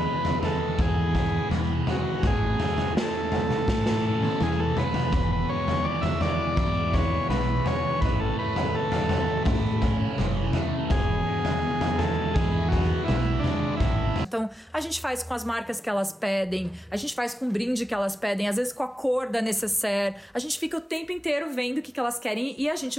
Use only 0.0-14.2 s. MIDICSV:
0, 0, Header, 1, 5, 480
1, 0, Start_track
1, 0, Tempo, 722892
1, 1487, Time_signature, 4, 2, 24, 8
1, 9461, End_track
2, 0, Start_track
2, 0, Title_t, "Transistor combo organ"
2, 0, Program_c, 0, 18
2, 0, Note_on_c, 0, 71, 96
2, 256, Note_off_c, 0, 71, 0
2, 296, Note_on_c, 0, 69, 78
2, 538, Note_off_c, 0, 69, 0
2, 538, Note_on_c, 0, 68, 66
2, 986, Note_off_c, 0, 68, 0
2, 1265, Note_on_c, 0, 66, 57
2, 1504, Note_off_c, 0, 66, 0
2, 1506, Note_on_c, 0, 68, 75
2, 1951, Note_off_c, 0, 68, 0
2, 1988, Note_on_c, 0, 69, 80
2, 2693, Note_off_c, 0, 69, 0
2, 2701, Note_on_c, 0, 69, 74
2, 2942, Note_off_c, 0, 69, 0
2, 2942, Note_on_c, 0, 68, 81
2, 3053, Note_on_c, 0, 69, 77
2, 3059, Note_off_c, 0, 68, 0
2, 3173, Note_on_c, 0, 71, 80
2, 3175, Note_off_c, 0, 69, 0
2, 3526, Note_off_c, 0, 71, 0
2, 3534, Note_on_c, 0, 71, 89
2, 3647, Note_on_c, 0, 73, 82
2, 3655, Note_off_c, 0, 71, 0
2, 3881, Note_on_c, 0, 74, 95
2, 3895, Note_off_c, 0, 73, 0
2, 3994, Note_on_c, 0, 76, 89
2, 4009, Note_off_c, 0, 74, 0
2, 4125, Note_off_c, 0, 76, 0
2, 4128, Note_on_c, 0, 74, 92
2, 4609, Note_on_c, 0, 73, 88
2, 4622, Note_off_c, 0, 74, 0
2, 4832, Note_off_c, 0, 73, 0
2, 4845, Note_on_c, 0, 71, 81
2, 5093, Note_on_c, 0, 73, 80
2, 5094, Note_off_c, 0, 71, 0
2, 5314, Note_off_c, 0, 73, 0
2, 5317, Note_on_c, 0, 71, 89
2, 5442, Note_on_c, 0, 69, 74
2, 5446, Note_off_c, 0, 71, 0
2, 5556, Note_off_c, 0, 69, 0
2, 5569, Note_on_c, 0, 71, 76
2, 5809, Note_on_c, 0, 69, 81
2, 5815, Note_off_c, 0, 71, 0
2, 6261, Note_off_c, 0, 69, 0
2, 7249, Note_on_c, 0, 68, 94
2, 7956, Note_on_c, 0, 69, 97
2, 7989, Note_off_c, 0, 68, 0
2, 8193, Note_on_c, 0, 68, 90
2, 8209, Note_off_c, 0, 69, 0
2, 8420, Note_on_c, 0, 66, 87
2, 8422, Note_off_c, 0, 68, 0
2, 8655, Note_off_c, 0, 66, 0
2, 8663, Note_on_c, 0, 64, 83
2, 8894, Note_on_c, 0, 62, 72
2, 8922, Note_off_c, 0, 64, 0
2, 9132, Note_off_c, 0, 62, 0
2, 9140, Note_on_c, 0, 64, 77
2, 9461, Note_off_c, 0, 64, 0
2, 9461, End_track
3, 0, Start_track
3, 0, Title_t, "Distorted electric guitar"
3, 0, Program_c, 1, 30
3, 0, Note_on_c, 1, 40, 65
3, 0, Note_on_c, 1, 56, 63
3, 0, Note_on_c, 1, 64, 70
3, 36, Note_on_c, 1, 52, 65
3, 276, Note_off_c, 1, 56, 0
3, 284, Note_on_c, 1, 56, 57
3, 513, Note_off_c, 1, 64, 0
3, 515, Note_on_c, 1, 64, 67
3, 759, Note_on_c, 1, 59, 60
3, 762, Note_off_c, 1, 40, 0
3, 1003, Note_off_c, 1, 52, 0
3, 1006, Note_on_c, 1, 52, 68
3, 1234, Note_off_c, 1, 56, 0
3, 1242, Note_on_c, 1, 56, 66
3, 1485, Note_off_c, 1, 56, 0
3, 1485, Note_off_c, 1, 59, 0
3, 1485, Note_on_c, 1, 45, 70
3, 1722, Note_on_c, 1, 57, 63
3, 1964, Note_off_c, 1, 52, 0
3, 1966, Note_on_c, 1, 52, 68
3, 2197, Note_off_c, 1, 57, 0
3, 2205, Note_on_c, 1, 57, 59
3, 2442, Note_off_c, 1, 64, 0
3, 2445, Note_on_c, 1, 64, 67
3, 2688, Note_off_c, 1, 45, 0
3, 2693, Note_on_c, 1, 61, 58
3, 2926, Note_off_c, 1, 52, 0
3, 2929, Note_on_c, 1, 52, 62
3, 3158, Note_off_c, 1, 57, 0
3, 3166, Note_on_c, 1, 57, 62
3, 3408, Note_off_c, 1, 57, 0
3, 3408, Note_on_c, 1, 40, 66
3, 3411, Note_off_c, 1, 61, 0
3, 3650, Note_on_c, 1, 56, 62
3, 3885, Note_off_c, 1, 52, 0
3, 3888, Note_on_c, 1, 52, 69
3, 4122, Note_off_c, 1, 56, 0
3, 4130, Note_on_c, 1, 56, 59
3, 4364, Note_off_c, 1, 64, 0
3, 4366, Note_on_c, 1, 64, 68
3, 4607, Note_on_c, 1, 59, 58
3, 4608, Note_off_c, 1, 40, 0
3, 4833, Note_off_c, 1, 52, 0
3, 4836, Note_on_c, 1, 52, 66
3, 5068, Note_off_c, 1, 56, 0
3, 5076, Note_on_c, 1, 56, 60
3, 5320, Note_on_c, 1, 45, 65
3, 5322, Note_off_c, 1, 56, 0
3, 5327, Note_off_c, 1, 59, 0
3, 5561, Note_on_c, 1, 57, 63
3, 5795, Note_off_c, 1, 52, 0
3, 5798, Note_on_c, 1, 52, 62
3, 6041, Note_off_c, 1, 57, 0
3, 6049, Note_on_c, 1, 57, 59
3, 6285, Note_off_c, 1, 64, 0
3, 6287, Note_on_c, 1, 64, 68
3, 6522, Note_on_c, 1, 61, 59
3, 6523, Note_off_c, 1, 45, 0
3, 6756, Note_off_c, 1, 52, 0
3, 6758, Note_on_c, 1, 52, 70
3, 6997, Note_off_c, 1, 57, 0
3, 7005, Note_on_c, 1, 57, 62
3, 7239, Note_on_c, 1, 40, 70
3, 7244, Note_off_c, 1, 61, 0
3, 7246, Note_off_c, 1, 57, 0
3, 7480, Note_on_c, 1, 56, 65
3, 7718, Note_off_c, 1, 52, 0
3, 7720, Note_on_c, 1, 52, 70
3, 7960, Note_off_c, 1, 56, 0
3, 7968, Note_on_c, 1, 56, 64
3, 8208, Note_off_c, 1, 64, 0
3, 8211, Note_on_c, 1, 64, 68
3, 8442, Note_off_c, 1, 40, 0
3, 8449, Note_on_c, 1, 59, 65
3, 8683, Note_off_c, 1, 52, 0
3, 8686, Note_on_c, 1, 52, 64
3, 8913, Note_off_c, 1, 56, 0
3, 8921, Note_on_c, 1, 56, 71
3, 9162, Note_on_c, 1, 45, 67
3, 9163, Note_off_c, 1, 56, 0
3, 9167, Note_off_c, 1, 59, 0
3, 9406, Note_on_c, 1, 57, 65
3, 9461, Note_off_c, 1, 45, 0
3, 9461, Note_off_c, 1, 52, 0
3, 9461, Note_off_c, 1, 57, 0
3, 9461, Note_off_c, 1, 64, 0
3, 9461, End_track
4, 0, Start_track
4, 0, Title_t, "Fingered electric bass"
4, 0, Program_c, 2, 33
4, 523, Note_on_c, 2, 40, 92
4, 922, Note_off_c, 2, 40, 0
4, 1004, Note_on_c, 2, 40, 78
4, 1204, Note_off_c, 2, 40, 0
4, 1484, Note_on_c, 2, 33, 82
4, 1684, Note_off_c, 2, 33, 0
4, 2442, Note_on_c, 2, 45, 91
4, 2842, Note_off_c, 2, 45, 0
4, 2928, Note_on_c, 2, 40, 86
4, 3127, Note_off_c, 2, 40, 0
4, 3406, Note_on_c, 2, 28, 86
4, 3605, Note_off_c, 2, 28, 0
4, 4363, Note_on_c, 2, 40, 83
4, 4762, Note_off_c, 2, 40, 0
4, 4842, Note_on_c, 2, 35, 81
4, 5043, Note_off_c, 2, 35, 0
4, 5325, Note_on_c, 2, 33, 89
4, 5524, Note_off_c, 2, 33, 0
4, 6284, Note_on_c, 2, 45, 90
4, 6682, Note_off_c, 2, 45, 0
4, 6768, Note_on_c, 2, 30, 81
4, 6966, Note_off_c, 2, 30, 0
4, 7242, Note_on_c, 2, 28, 88
4, 7442, Note_off_c, 2, 28, 0
4, 8205, Note_on_c, 2, 40, 92
4, 8602, Note_off_c, 2, 40, 0
4, 8696, Note_on_c, 2, 35, 81
4, 8890, Note_off_c, 2, 35, 0
4, 9167, Note_on_c, 2, 33, 91
4, 9364, Note_off_c, 2, 33, 0
4, 9461, End_track
5, 0, Start_track
5, 0, Title_t, "Drums"
5, 165, Note_on_c, 9, 43, 72
5, 231, Note_off_c, 9, 43, 0
5, 284, Note_on_c, 9, 43, 78
5, 350, Note_off_c, 9, 43, 0
5, 522, Note_on_c, 9, 36, 94
5, 527, Note_on_c, 9, 43, 73
5, 589, Note_off_c, 9, 36, 0
5, 594, Note_off_c, 9, 43, 0
5, 762, Note_on_c, 9, 36, 65
5, 765, Note_on_c, 9, 43, 70
5, 829, Note_off_c, 9, 36, 0
5, 832, Note_off_c, 9, 43, 0
5, 1005, Note_on_c, 9, 47, 72
5, 1071, Note_off_c, 9, 47, 0
5, 1243, Note_on_c, 9, 43, 73
5, 1309, Note_off_c, 9, 43, 0
5, 1482, Note_on_c, 9, 43, 75
5, 1483, Note_on_c, 9, 36, 97
5, 1548, Note_off_c, 9, 43, 0
5, 1549, Note_off_c, 9, 36, 0
5, 1724, Note_on_c, 9, 43, 72
5, 1790, Note_off_c, 9, 43, 0
5, 1845, Note_on_c, 9, 43, 72
5, 1911, Note_off_c, 9, 43, 0
5, 1973, Note_on_c, 9, 38, 68
5, 2039, Note_off_c, 9, 38, 0
5, 2203, Note_on_c, 9, 43, 78
5, 2270, Note_off_c, 9, 43, 0
5, 2327, Note_on_c, 9, 47, 71
5, 2394, Note_off_c, 9, 47, 0
5, 2443, Note_on_c, 9, 36, 99
5, 2447, Note_on_c, 9, 38, 53
5, 2509, Note_off_c, 9, 36, 0
5, 2513, Note_off_c, 9, 38, 0
5, 2564, Note_on_c, 9, 38, 51
5, 2630, Note_off_c, 9, 38, 0
5, 2805, Note_on_c, 9, 48, 57
5, 2872, Note_off_c, 9, 48, 0
5, 2925, Note_on_c, 9, 47, 75
5, 2991, Note_off_c, 9, 47, 0
5, 3166, Note_on_c, 9, 43, 75
5, 3232, Note_off_c, 9, 43, 0
5, 3281, Note_on_c, 9, 43, 77
5, 3348, Note_off_c, 9, 43, 0
5, 3401, Note_on_c, 9, 43, 72
5, 3404, Note_on_c, 9, 36, 94
5, 3468, Note_off_c, 9, 43, 0
5, 3471, Note_off_c, 9, 36, 0
5, 3771, Note_on_c, 9, 43, 73
5, 3837, Note_off_c, 9, 43, 0
5, 4004, Note_on_c, 9, 43, 74
5, 4070, Note_off_c, 9, 43, 0
5, 4123, Note_on_c, 9, 43, 79
5, 4189, Note_off_c, 9, 43, 0
5, 4363, Note_on_c, 9, 43, 73
5, 4365, Note_on_c, 9, 36, 109
5, 4430, Note_off_c, 9, 43, 0
5, 4431, Note_off_c, 9, 36, 0
5, 4606, Note_on_c, 9, 36, 67
5, 4608, Note_on_c, 9, 43, 74
5, 4672, Note_off_c, 9, 36, 0
5, 4675, Note_off_c, 9, 43, 0
5, 4850, Note_on_c, 9, 47, 77
5, 4917, Note_off_c, 9, 47, 0
5, 5084, Note_on_c, 9, 43, 76
5, 5151, Note_off_c, 9, 43, 0
5, 5325, Note_on_c, 9, 36, 96
5, 5328, Note_on_c, 9, 43, 69
5, 5391, Note_off_c, 9, 36, 0
5, 5395, Note_off_c, 9, 43, 0
5, 5686, Note_on_c, 9, 43, 78
5, 5752, Note_off_c, 9, 43, 0
5, 5921, Note_on_c, 9, 43, 76
5, 5987, Note_off_c, 9, 43, 0
5, 6038, Note_on_c, 9, 43, 86
5, 6104, Note_off_c, 9, 43, 0
5, 6277, Note_on_c, 9, 43, 83
5, 6282, Note_on_c, 9, 36, 107
5, 6344, Note_off_c, 9, 43, 0
5, 6348, Note_off_c, 9, 36, 0
5, 6519, Note_on_c, 9, 43, 72
5, 6522, Note_on_c, 9, 36, 68
5, 6585, Note_off_c, 9, 43, 0
5, 6588, Note_off_c, 9, 36, 0
5, 6760, Note_on_c, 9, 47, 76
5, 6826, Note_off_c, 9, 47, 0
5, 6994, Note_on_c, 9, 43, 80
5, 7060, Note_off_c, 9, 43, 0
5, 7238, Note_on_c, 9, 43, 69
5, 7242, Note_on_c, 9, 36, 99
5, 7305, Note_off_c, 9, 43, 0
5, 7309, Note_off_c, 9, 36, 0
5, 7601, Note_on_c, 9, 43, 77
5, 7668, Note_off_c, 9, 43, 0
5, 7843, Note_on_c, 9, 43, 77
5, 7909, Note_off_c, 9, 43, 0
5, 7961, Note_on_c, 9, 43, 81
5, 8028, Note_off_c, 9, 43, 0
5, 8205, Note_on_c, 9, 43, 77
5, 8206, Note_on_c, 9, 36, 101
5, 8272, Note_off_c, 9, 36, 0
5, 8272, Note_off_c, 9, 43, 0
5, 8447, Note_on_c, 9, 36, 65
5, 8453, Note_on_c, 9, 43, 72
5, 8514, Note_off_c, 9, 36, 0
5, 8519, Note_off_c, 9, 43, 0
5, 8686, Note_on_c, 9, 47, 78
5, 8753, Note_off_c, 9, 47, 0
5, 8925, Note_on_c, 9, 43, 75
5, 8992, Note_off_c, 9, 43, 0
5, 9166, Note_on_c, 9, 36, 90
5, 9167, Note_on_c, 9, 43, 69
5, 9233, Note_off_c, 9, 36, 0
5, 9234, Note_off_c, 9, 43, 0
5, 9401, Note_on_c, 9, 43, 72
5, 9461, Note_off_c, 9, 43, 0
5, 9461, End_track
0, 0, End_of_file